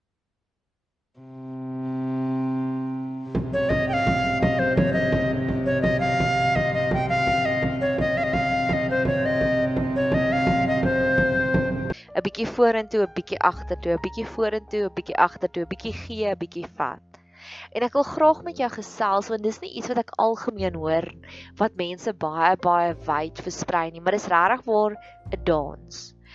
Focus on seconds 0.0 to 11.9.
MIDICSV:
0, 0, Header, 1, 4, 480
1, 0, Start_track
1, 0, Tempo, 356506
1, 1624, Time_signature, 6, 3, 24, 8
1, 16059, End_track
2, 0, Start_track
2, 0, Title_t, "Recorder"
2, 0, Program_c, 0, 74
2, 4761, Note_on_c, 0, 73, 73
2, 4974, Note_on_c, 0, 75, 74
2, 4994, Note_off_c, 0, 73, 0
2, 5221, Note_off_c, 0, 75, 0
2, 5234, Note_on_c, 0, 79, 75
2, 5299, Note_on_c, 0, 77, 81
2, 5312, Note_off_c, 0, 79, 0
2, 5902, Note_off_c, 0, 77, 0
2, 5947, Note_on_c, 0, 75, 76
2, 6182, Note_on_c, 0, 72, 74
2, 6202, Note_off_c, 0, 75, 0
2, 6411, Note_off_c, 0, 72, 0
2, 6419, Note_on_c, 0, 73, 77
2, 6631, Note_off_c, 0, 73, 0
2, 6639, Note_on_c, 0, 75, 80
2, 7156, Note_off_c, 0, 75, 0
2, 7622, Note_on_c, 0, 73, 72
2, 7830, Note_off_c, 0, 73, 0
2, 7838, Note_on_c, 0, 75, 77
2, 8077, Note_off_c, 0, 75, 0
2, 8082, Note_on_c, 0, 77, 89
2, 8828, Note_on_c, 0, 75, 88
2, 8849, Note_off_c, 0, 77, 0
2, 9070, Note_off_c, 0, 75, 0
2, 9076, Note_on_c, 0, 75, 75
2, 9297, Note_off_c, 0, 75, 0
2, 9342, Note_on_c, 0, 79, 88
2, 9542, Note_off_c, 0, 79, 0
2, 9550, Note_on_c, 0, 77, 90
2, 10037, Note_on_c, 0, 75, 83
2, 10057, Note_off_c, 0, 77, 0
2, 10274, Note_off_c, 0, 75, 0
2, 10519, Note_on_c, 0, 73, 78
2, 10738, Note_off_c, 0, 73, 0
2, 10773, Note_on_c, 0, 75, 79
2, 11008, Note_on_c, 0, 77, 90
2, 11028, Note_off_c, 0, 75, 0
2, 11090, Note_on_c, 0, 75, 69
2, 11110, Note_off_c, 0, 77, 0
2, 11221, Note_on_c, 0, 77, 81
2, 11242, Note_off_c, 0, 75, 0
2, 11755, Note_on_c, 0, 75, 89
2, 11775, Note_off_c, 0, 77, 0
2, 11972, Note_off_c, 0, 75, 0
2, 11987, Note_on_c, 0, 72, 74
2, 12192, Note_off_c, 0, 72, 0
2, 12211, Note_on_c, 0, 73, 76
2, 12462, Note_on_c, 0, 75, 77
2, 12483, Note_off_c, 0, 73, 0
2, 12984, Note_off_c, 0, 75, 0
2, 13407, Note_on_c, 0, 73, 72
2, 13652, Note_on_c, 0, 75, 76
2, 13672, Note_off_c, 0, 73, 0
2, 13897, Note_on_c, 0, 77, 84
2, 13917, Note_off_c, 0, 75, 0
2, 14360, Note_off_c, 0, 77, 0
2, 14373, Note_on_c, 0, 75, 76
2, 14582, Note_off_c, 0, 75, 0
2, 14599, Note_on_c, 0, 72, 73
2, 15734, Note_off_c, 0, 72, 0
2, 16059, End_track
3, 0, Start_track
3, 0, Title_t, "Viola da gamba"
3, 0, Program_c, 1, 42
3, 1616, Note_on_c, 1, 48, 59
3, 4491, Note_off_c, 1, 48, 0
3, 4499, Note_on_c, 1, 48, 61
3, 10266, Note_off_c, 1, 48, 0
3, 10274, Note_on_c, 1, 48, 63
3, 15996, Note_off_c, 1, 48, 0
3, 16004, Note_on_c, 1, 48, 63
3, 16059, Note_off_c, 1, 48, 0
3, 16059, End_track
4, 0, Start_track
4, 0, Title_t, "Frame drum"
4, 4510, Note_on_c, 9, 64, 74
4, 4644, Note_off_c, 9, 64, 0
4, 4987, Note_on_c, 9, 64, 81
4, 5122, Note_off_c, 9, 64, 0
4, 5242, Note_on_c, 9, 64, 25
4, 5377, Note_off_c, 9, 64, 0
4, 5478, Note_on_c, 9, 64, 80
4, 5613, Note_off_c, 9, 64, 0
4, 5722, Note_on_c, 9, 64, 27
4, 5856, Note_off_c, 9, 64, 0
4, 5960, Note_on_c, 9, 64, 82
4, 6095, Note_off_c, 9, 64, 0
4, 6426, Note_on_c, 9, 64, 89
4, 6561, Note_off_c, 9, 64, 0
4, 6669, Note_on_c, 9, 64, 23
4, 6804, Note_off_c, 9, 64, 0
4, 6898, Note_on_c, 9, 64, 78
4, 7033, Note_off_c, 9, 64, 0
4, 7152, Note_on_c, 9, 64, 26
4, 7286, Note_off_c, 9, 64, 0
4, 7387, Note_on_c, 9, 64, 71
4, 7522, Note_off_c, 9, 64, 0
4, 7861, Note_on_c, 9, 64, 78
4, 7996, Note_off_c, 9, 64, 0
4, 8114, Note_on_c, 9, 64, 21
4, 8249, Note_off_c, 9, 64, 0
4, 8348, Note_on_c, 9, 64, 67
4, 8482, Note_off_c, 9, 64, 0
4, 8598, Note_on_c, 9, 64, 22
4, 8732, Note_off_c, 9, 64, 0
4, 8834, Note_on_c, 9, 64, 64
4, 8968, Note_off_c, 9, 64, 0
4, 9078, Note_on_c, 9, 64, 20
4, 9213, Note_off_c, 9, 64, 0
4, 9308, Note_on_c, 9, 64, 73
4, 9442, Note_off_c, 9, 64, 0
4, 9790, Note_on_c, 9, 64, 66
4, 9924, Note_off_c, 9, 64, 0
4, 10268, Note_on_c, 9, 64, 69
4, 10402, Note_off_c, 9, 64, 0
4, 10751, Note_on_c, 9, 64, 70
4, 10886, Note_off_c, 9, 64, 0
4, 10989, Note_on_c, 9, 64, 20
4, 11124, Note_off_c, 9, 64, 0
4, 11219, Note_on_c, 9, 64, 67
4, 11354, Note_off_c, 9, 64, 0
4, 11471, Note_on_c, 9, 64, 22
4, 11605, Note_off_c, 9, 64, 0
4, 11704, Note_on_c, 9, 64, 67
4, 11839, Note_off_c, 9, 64, 0
4, 12187, Note_on_c, 9, 64, 68
4, 12322, Note_off_c, 9, 64, 0
4, 12429, Note_on_c, 9, 64, 21
4, 12564, Note_off_c, 9, 64, 0
4, 12670, Note_on_c, 9, 64, 61
4, 12805, Note_off_c, 9, 64, 0
4, 12911, Note_on_c, 9, 64, 22
4, 13046, Note_off_c, 9, 64, 0
4, 13147, Note_on_c, 9, 64, 64
4, 13282, Note_off_c, 9, 64, 0
4, 13619, Note_on_c, 9, 64, 69
4, 13753, Note_off_c, 9, 64, 0
4, 13856, Note_on_c, 9, 64, 21
4, 13991, Note_off_c, 9, 64, 0
4, 14090, Note_on_c, 9, 64, 76
4, 14225, Note_off_c, 9, 64, 0
4, 14345, Note_on_c, 9, 64, 23
4, 14479, Note_off_c, 9, 64, 0
4, 14579, Note_on_c, 9, 64, 71
4, 14714, Note_off_c, 9, 64, 0
4, 15049, Note_on_c, 9, 64, 80
4, 15184, Note_off_c, 9, 64, 0
4, 15538, Note_on_c, 9, 64, 81
4, 15673, Note_off_c, 9, 64, 0
4, 16059, End_track
0, 0, End_of_file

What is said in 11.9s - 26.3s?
'n bietjie vorentoe, 'n bietjie agtertoe, 'n bietjie vorentoe, 'n bietjie agtertoe, 'n bietjie gee, 'n bietjie vat. En ek wil graag met jou gesels want dis nie iets wat ek algemeen hoor wat mense baie baie wyd versprei nie, maar dis regtig waar 'n dans.